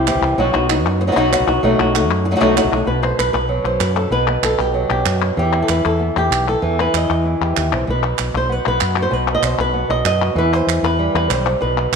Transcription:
0.06 E3 C4 E4 G4, clap
0.15 C2
0.22 C2
0.38 B1 B2 F#3 B3 D#4 F#4
0.53 B1 B3 D#4 F#4, clap
0.69 B3 D#4 F#4, clap
0.86 F#2, clap
1.01 muted nylon-string guitar stroke
1.07 F#3 B3 D#4 F#4
1.12 F#3 B3 D#4 F#4
1.16 B1 B2 F#3 B3 D#4 F#4
1.32 F#3 B3 D#4 F#4, clap
1.40 B1
1.47 B1 B3 D#4 F#4, clap
1.63 B1 B2 F#3 A3 D#4 F#4
1.79 B1 A3 D#4 F#4, clap
1.95 A3 D#4 F#4, clap
2.10 F#2, clap
2.25 muted nylon-string guitar stroke
2.31 F#3 A3 D#4 F#4
2.36 F#3 A3 D#4 F#4
2.40 B1 B2 F#3 A3 D#4 F#4
2.56 F#3 A3 D#4 F#4, clap
2.64 B1
2.72 B1 A3 D#4 F#4
2.86 B1 B2 B4
3.03 C5, clap
3.19 B1 B4, clap
3.33 B1 B4, clap
3.49 F#3
3.64 B1 C5, clap
3.80 F#2 B4, clap
3.96 A4, clap
4.11 B1 B2 B4
4.27 B3, clap
4.43 B1 A4, clap
4.59 B1 G4
4.74 F#3
4.90 B1 G4, clap
5.06 F#2 F#4, clap
5.22 clap
5.37 E2 E3 G4
5.53 E4, clap
5.62 A4
5.69 E2 B4, clap
5.85 E2 A4, clap
6.00 B3
6.16 E2 G4, clap
6.30 B1, clap
6.48 A4, clap
6.62 E2 E3
6.80 B4, clap
6.94 E2 D#5, clap
7.10 E2, clap
7.26 E4
7.41 E2 G4, clap
7.57 D#2 D#3, clap
7.72 B1 C3, clap
7.87 B1 B2 B4
8.03 clap
8.18 B1, clap
8.34 B1 C5, clap
8.49 B3 B4
8.66 B1 B4, clap
8.81 F#2, clap
8.96 F#4, clap
9.02 C5
9.11 B1 B2 B4
9.28 clap
9.35 D#5
9.42 B1 C5, clap
9.58 B1 B4, clap
9.74 B3
9.89 B1 D#5, clap
10.05 F#2 D#5, clap
10.22 F#4, clap
10.35 E2 E3 B4
10.53 C5, clap
10.67 E2, clap
10.83 E2 B4, clap
10.99 G3
11.15 E2 B4, clap
11.30 B1 D#3 C5, clap
11.46 C3
11.61 B1 B2 B4
11.78 B3, clap
11.92 B1

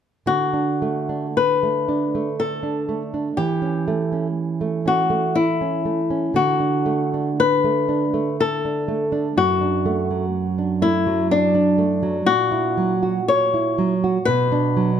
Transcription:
0.26 D3 F#4
0.54 D4
0.82 A3
1.09 D4
1.37 B4
1.63 A3
1.89 D4
2.15 A3
2.40 A4
2.63 D4
2.89 A3
3.14 D4
3.37 E3 G4
3.62 C#4
3.88 A3
4.12 C#4
4.61 A3
4.86 C#4 F#4
5.10 A3
5.35 E4
5.61 C#4
5.85 A3
6.10 C#4
6.34 D3 F#4
6.60 D4
6.86 A3
7.14 D4
7.40 B4
7.64 A3
7.89 D4
8.14 A3
8.40 A4
8.65 D4
8.88 A3
9.12 D4
9.37 F#2 F#4
9.61 D4
9.86 A3
10.11 F#3
10.58 D4
10.82 A3 E4
11.07 F#3
11.31 D4
11.54 D4
11.78 A3
12.03 F#3
12.26 A#2 F#4
12.52 E4
12.77 F#3
13.03 F#4
13.28 C#5
13.54 E4
13.78 F#3
14.04 F#4
14.25 B2 B4
14.52 D4
14.77 F#3

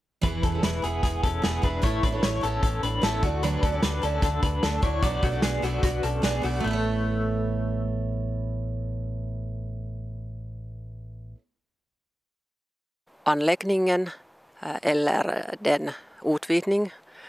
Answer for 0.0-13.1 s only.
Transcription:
0.21 E1 E3 B3 E4 G#4 B4, kick, closed hi-hat
0.43 E1 C#4 A4, kick, closed hi-hat
0.52 E4 G#4 B4
0.63 E1 E4 B4, snare, closed hi-hat
0.82 E1 B3 E4 G#4 B4, closed hi-hat
1.03 E1 B3 G#4, kick, snare, closed hi-hat
1.23 E1 C#4 A4, kick, closed hi-hat
1.42 E1 B3 E4 G#4 B4, snare, closed hi-hat
1.62 E1 B3 D4 E4 G#4 B4, kick, closed hi-hat
1.82 A1 A3 B3 E4 A4 C#5, kick, closed hi-hat
2.03 A1 D4 B4, kick, closed hi-hat
2.12 E4 A4 C#5
2.23 A1 E4 C#5, snare, closed hi-hat
2.41 A1 B3 C#4 E4 A4 C#5, closed hi-hat
2.63 A1 C#4 A4, kick, closed hi-hat
2.83 A1 D4 B4, closed hi-hat
3.01 A1 B3 C#4 E4 A4 C#5, snare, closed hi-hat
3.23 D2 A3 D4 F#4 D5, kick, closed hi-hat
3.43 D3 F#3 A3 D4 F#4 B4 D5, closed hi-hat
3.63 D2 C#4 A4, kick, closed hi-hat
3.72 A3 D4 F#4 D5
3.83 D2 D4 B4, snare, closed hi-hat
4.02 D2 A3 C#4 D4 F#4 A4 D5, closed hi-hat
4.22 D2 D4 A4, kick, snare, closed hi-hat
4.43 D2 D4 B4, kick, closed hi-hat
4.63 D2 A3 D4 F#4 A4 D5, snare, closed hi-hat
4.82 D2 A3 D4 E4 F#4 C#5 D5, kick, closed hi-hat
5.02 B1 B2 F#3 B3 D4 F#4 D5, kick, closed hi-hat
5.23 B1 A3 F#4, kick, closed hi-hat
5.32 B3 D4 F#4 D5
5.42 B1 B3 G#4, snare, closed hi-hat
5.62 B1 A3 B3 D4 F#4 D5, closed hi-hat
5.83 B1 B3 F#4, kick, snare, closed hi-hat
6.03 B1 C#4 A4, closed hi-hat
6.22 B1 B3 D4 F#4 G#4 D5, snare, closed hi-hat
6.42 B1 A3 B3 D4 F#4 D5, open hi-hat
6.60 A3
6.64 A1 B3 E4
6.71 A4 C#5

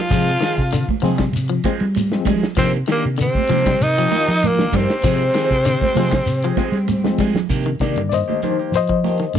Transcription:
Already playing: F3 F4 F5
0.10 C3 F3 G#3 C4 G#4, kick, ride bell, shekere
0.41 D#3 F3 G#3 C4 G#4, snare, ride bell, shekere
0.58 C3, kick
0.72 D3, snare, ride bell, high conga, shekere
0.89 kick, high conga
1.02 C3 F3 G#3 C4 G#4, muted clean electric guitar stroke, open hi-hat, low conga, shekere
1.18 G3, kick, snare, ride bell
1.32 C3, ride bell, high conga, shekere
1.49 F3
1.64 F3 G#3 C4, kick, ride bell, high conga, shekere
1.80 G3, snare, ride bell
1.95 G#3 C4, ride bell, high conga, shekere
2.12 F3 G#3 C4, snare
2.25 F3 G3 G#3 G#4, kick, ride bell, high conga, low conga, shekere
2.43 snare
2.57 C3 D#3 F3 A#3 C4 D4 G4 C5, kick, ride bell, shekere
2.87 A#2 D#3 A#3 D4 G4, snare, ride bell, shekere
2.91 A#3 A#4
3.05 C3
3.18 C3 D3, ride bell, high conga, shekere
3.22 C4 C5
3.35 kick, high conga
3.49 C3 D#3 F3 A#3 D4 G4, snare, open hi-hat, high conga, low conga, shekere
3.66 G3, kick, snare, ride bell
3.81 C3 D#3 D#4 D#5, ride bell, high conga, shekere
3.98 F3 A#3 D4 G4
4.11 D#3 A#3 D4 F4 G4, snare, ride bell, high conga, shekere
4.28 F3, snare, ride bell
4.43 A#2 A#4, ride bell, high conga, shekere
4.47 A#3
4.59 D#3 A#3 D4, snare, high conga
4.72 G2 C3 D#3 G3 A#3 D4 G4, kick, ride bell, high conga, low conga, shekere
4.76 C4 C5
4.90 snare
5.03 C3 F3 G#3 C4 G#4, kick, ride bell, high conga, shekere
5.35 D#3 F3 G#3 C4 G#4, snare, ride bell, shekere
5.51 C3, kick, snare
5.65 D3, snare, ride bell, high conga, shekere
5.81 kick, high conga
5.95 C3 F3 G#3 C4 G#4, open hi-hat, high conga, low conga, shekere
6.12 muted clean electric guitar stroke, kick, snare, ride bell
6.26 C3, ride bell, high conga, shekere
6.44 F3 G#3 C4 G#4
6.57 F3 G#3 C4 G#4, kick, ride bell, high conga, shekere
6.72 G3, snare, ride bell
6.88 G#3 C4, ride bell, high conga, shekere
7.04 F3 G#3 C4, snare, high conga
7.18 F3 G3 G#3 C4 G#4, kick, ride bell, low conga, shekere
7.34 snare, low conga
7.49 C3 D#3 A#3 D4 G4, kick, closed hi-hat, high conga, shekere
7.66 D#3
7.80 C3 D#3 A#3 D4 G4 D5, kick, snare, closed hi-hat, shekere
7.96 G2 D3, closed hi-hat
8.09 C5 D5, closed hi-hat, high conga, shekere
8.14 D#5
8.28 A#3 D4 G4, snare, high conga
8.42 D#3 A#3 D4 D#4 G4 C5, closed hi-hat, low conga, shekere
8.59 A#3 G4, muted clean electric guitar stroke, closed hi-hat
8.72 F3 C5, closed hi-hat, high conga, shekere
8.77 D#5
8.89 F3, kick
9.04 D#3 A#3 D4 G4, closed hi-hat, high conga, shekere
9.20 D#3, snare
9.34 G2, closed hi-hat, high conga

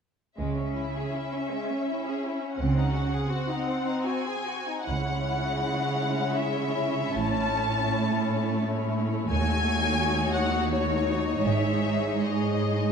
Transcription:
0.38 C#2 C#3 G#3 C#4 E5
0.58 C#4
0.77 E4
0.96 G#4
1.14 E4
1.33 C#4
1.52 G#3
1.70 C#4
1.89 E4
2.07 G#4
2.24 E4
2.41 C#4
2.58 C#2 C#3 C4 F#5
2.75 D#4
2.94 F#4
3.10 G#4
3.29 C4 F#4
3.48 D#4
3.67 C4
3.86 D#4
4.06 F#4 G#5
4.26 G#4
4.47 F#4
4.67 D#4
4.86 C#2 C#3 G#3 C#4 E4 C#5 F#5
6.36 E5
7.16 A1 A2 A3 A5
9.30 D#2 D#4 F#4 C#5 G#5
10.35 F#5
10.70 C#5
11.44 G#1 G#2 G#3 G#4 E5
12.24 D#5

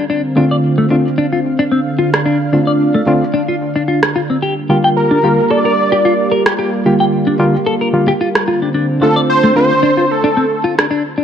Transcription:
Already playing: D3 C4 F5
0.10 D4
0.36 D3 A3 C4 D4 F4
0.51 D5
0.78 A3
0.90 D3 A3 C4 D4 F4
1.18 D4
1.33 F4
1.59 D4
1.72 C4
1.99 D4 F4
2.13 D4, cross-stick
2.26 D4
2.53 D3 A3 C4 D4 F4
2.67 D5
2.94 A3
3.06 D3 A3 C4 D4 F4
3.34 D4
3.48 F4
3.76 D4
3.88 F4
4.03 cross-stick
4.16 F4
4.30 C4
4.42 G3 A#3 F4 G4
4.69 D3 G3 A#3 F4 G4
4.84 G5
4.97 A#4
5.11 D4
5.23 D3 G3 A#3 F4 G4
5.51 A4 D5
5.65 A#4
5.92 G4
6.05 F4
6.32 A#4
6.46 G4, cross-stick
6.59 G4
6.85 D3 G3 A#3 F4 G4
7.00 G5
7.27 D4
7.39 D3 G3 A#3 F4 G4
7.66 A4
7.81 A#4
7.93 D3 G3 A#3 F4
8.08 G4
8.21 F4
8.35 cross-stick
8.48 D3 C4 F4
8.62 D4
8.74 D4
9.01 D3 A3 C4 D4 F4 A4
9.16 D5
9.29 C5
9.43 A3
9.55 D3 A3 C4 D4 F4 C5
9.83 D4
9.97 F4
10.11 A4
10.24 D4
10.37 C4
10.64 F4
10.78 D4, cross-stick
10.91 D4
11.18 D4

